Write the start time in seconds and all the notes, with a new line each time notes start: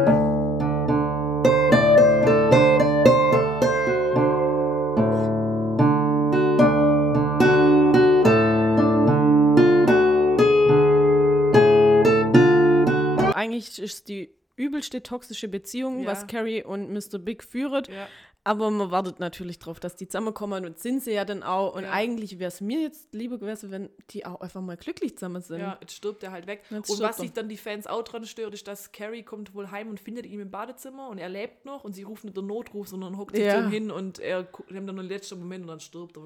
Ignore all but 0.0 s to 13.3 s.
0.07 D2
0.60 D3
0.88 D3
1.45 C5
1.71 A2 D5
1.98 C5
2.23 D3 A4
2.51 D3 C5
2.80 D5
3.05 C5
3.32 D2 A4
3.62 C5
3.87 F#4
4.16 D3
4.97 A2
5.79 D3
6.32 F#4
6.59 D2 D4
7.15 D3
7.40 F#4
7.44 D3
7.94 F#4
8.25 A2 A4
8.77 D4
9.07 D3
9.57 F4
9.87 D2 F#4
10.38 G#4
10.69 D3
11.53 A2 G#4
12.05 A4
12.34 D3 F4
12.87 F#4
13.18 D2 A4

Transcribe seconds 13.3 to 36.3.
Eigentlich ist die übelste toxische Beziehung, Ja. was Carrie und Mr. Big führt. ja. Aber man wartet natürlich drauf, dass die zusammenkommen und sind sie ja dann auch. Und Ja. eigentlich wäre es mir jetzt lieber gewesen, wenn die auch einfach mal glücklich zusammen sind. Ja, jetzt stirbt er halt weg. Jetzt und was er. sich dann die Fans auch dran stört, ist, dass Carrie kommt wohl heim und findet ihn im Badezimmer und er lebt noch und sie ruft nicht den Notruf, sondern hockt sich Ja. zu ihm hin und er nimmt dann den letzten Moment und dann stirbt er.